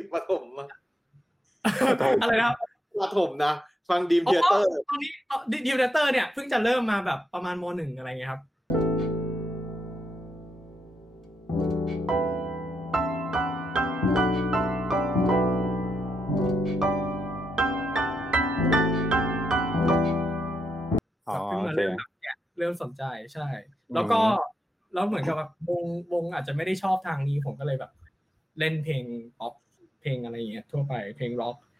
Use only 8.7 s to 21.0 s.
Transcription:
\new Staff \with { instrumentName = "Grand piano" } { \time 6/8 \key e \minor \tempo 4. = 52 << { a'2~ a'8 r8 | r8 <b' e'' g'' b''>4 <e'' a'' c''' e'''>8 <fis'' b'' d''' fis'''>8 <g'' c''' e''' g'''>8 | <fis'' b'' d''' fis'''>8 <e'' a'' c''' e'''>8 <d'' g'' b'' d'''>8 <b' e'' g'' b''>4. | r8 <d'' g'' b'' d'''>4 <g'' c''' e''' g'''>8 <a'' d''' fis''' a'''>8 <b'' e''' g''' b'''>8 |
<a'' d''' fis''' a'''>8 <g'' c''' e''' g'''>8 <fis'' b'' d''' fis'''>8 <d'' g'' b'' d'''>4. | } \\ { <a,, b cis' e' g'>2. | <e, g d' fis' a'>2. | <b,, fis d' fis' a'>4. <b,, fis d' fis' a'>4. | <g,, g d' fis' b'>2. |
<a,, e c' fis' a'>4. <e, g b e' b'>4. | } >> }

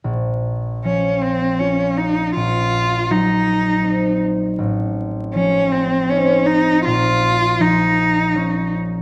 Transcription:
<<
  \new Staff \with { instrumentName = "Cello" } { \time 3/4 \key bes \minor \tempo 4 = 80 r4 des'8 c'8 des'8 ees'8 | f'4 ees'4. r8 | r4 des'8 c'8 des'8 ees'8 | f'4 ees'4. r8 | }
  \new Staff \with { instrumentName = "Harp" } { \clef bass \time 3/4 \key bes \minor bes,,4 f4 <des' f'>4 | bes,,4 ges4 <c' ees'>4 | a,,4 f4 <c' ees'>4 | bes,,4 f4 <bes des'>4 | }
>>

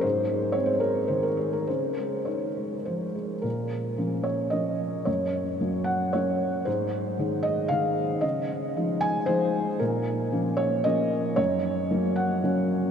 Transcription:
<<
  \new Staff \with { instrumentName = "Felt piano" } { \time 3/4 \key bes \minor \tempo 4 = 113 c''4 des''16 c''16 bes'8 c''16 bes'16 aes'16 bes'16 | c''4 des''4 c''4 | bes'4. des''8 ees''4 | des''4. ges''8 des''4 |
c''4. ees''8 f''4 | ees''4. aes''8 c''4 | bes'4. des''8 ees''4 | des''4. ges''8 r4 | }
  \new Staff \with { instrumentName = "Felt piano" } { \clef bass \time 3/4 \key bes \minor aes,8 aes8 c'8 aes8 ees8 aes8 | des8 aes8 ees'8 aes8 f8 aes8 | bes,4 <f bes des'>4 <f bes des'>4 | ges,4 <ges bes des'>4 <ges bes des'>4 |
aes,4 <ees aes ees'>4 <ees aes ees'>4 | des4 <f aes ees'>4 <f aes ees'>4 | bes,4 <f bes des'>4 <f bes des'>4 | ges,4 <ges bes des'>4 <ges bes des'>4 | }
>>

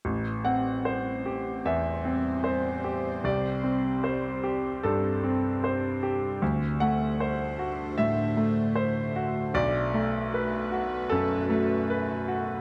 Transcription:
<<
  \new Staff \with { instrumentName = "Grand piano" } { \time 4/4 \key a \dorian \tempo 4 = 76 << { r8 fis''4. e''2 | d''2 a'4. r8 | r8 fis''4. e''2 | d''2 a'4. r8 | } \\ { a,,8 c'8 c''8 g'8 e,8 c'8 c''8 g'8 | c,8 c'8 c''8 g'8 g,8 c'8 c''8 g'8 | d,8 a8 c''8 fis'8 a,8 a8 c''8 fis'8 | b,,8 a8 b'8 fis'8 fis,8 a8 b'8 fis'8 | } >> }
  \new Staff \with { instrumentName = "Ambient pad" } { \time 4/4 \key a \dorian << { <c' c''>1~ | <c' c''>1 | <d' c''>1 | <fis' b'>1 | } \\ { g1~ | g1 | a1~ | a1 | } >> }
>>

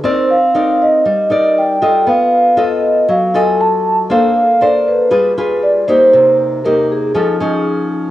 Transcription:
<<
  \new Staff \with { instrumentName = "Vibraphone" } { \time 4/4 \key c \dorian \tempo 4 = 118 c''8 f''4 ees''4. g''4 | eis''4 dis''4 eis''8 aes''8 a''8. r16 | f''4 d''8 ces''4 r8 d''8 c''8~ | c''8 r8 bes'8 aes'2 r8 | }
  \new Staff \with { instrumentName = "Nylon-string guitar" } { \time 4/4 \key c \dorian << { <ees' bes' d''>8 r8 <ees' bes' d''>4 r8 <ees' bes' d''>4 <f' a' ees''>8~ | <f' a' ees''>4 <eis' a' dis''>4 r8 <eis' a' dis''>4. | <d' a' c''>8 r8 <d' a' c''>4 <f' aes' b'>8 <f' aes' b'>4 <bes ees' g'>8~ | <bes ees' g'>4 <bes ees' g'>4 <cis' ees' a'>8 <cis' ees'>4. | } \\ { c'2 g2 | b2 fis2 | bes2 g2 | c2 f2 | } >> }
>>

